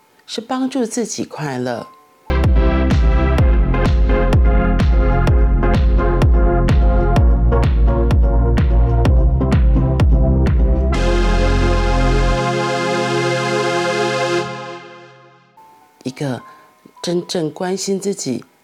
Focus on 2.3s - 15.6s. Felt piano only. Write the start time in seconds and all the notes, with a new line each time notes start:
Already playing: C3 G3 C4 E4 C5
2.55 C3 G3 C4 E4 C5
3.02 C3 G3 C4 E4 C5
3.38 G#3 C4 F4 C5
3.73 G#3 C4 F4 C5
4.08 G#3 C4 F4 C5
4.44 G#3 C4 F4 C5
4.91 G#3 C4 F4 C5
5.27 G#3 C4 F4 C5
5.62 G#3 C4 F4 C5
5.98 G#3 C4 F4 C5
6.33 G#3 C4 F4 C5
6.80 G#3 C4 F4 C5
7.16 A#2 A#3 C#4 F4 C#5
7.51 A#2 A#3 C#4 F4 C#5
7.87 A#2 A#3 C#4 F4 C#5
8.22 A#2 A#3 C#4 F4 C#5
8.69 A#2 A#3 C#4 F4 C#5
9.05 C3 G3 C4 E4 C5
9.40 C3 G3 C4 E4 C5
9.76 C3 G3 C4 E4 C5
10.11 C3 G3 C4 E4 C5
10.58 C3 G3 C4 E4 C5
10.92 G#3 C4 F4 C5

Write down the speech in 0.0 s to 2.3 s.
是帮助自己快乐。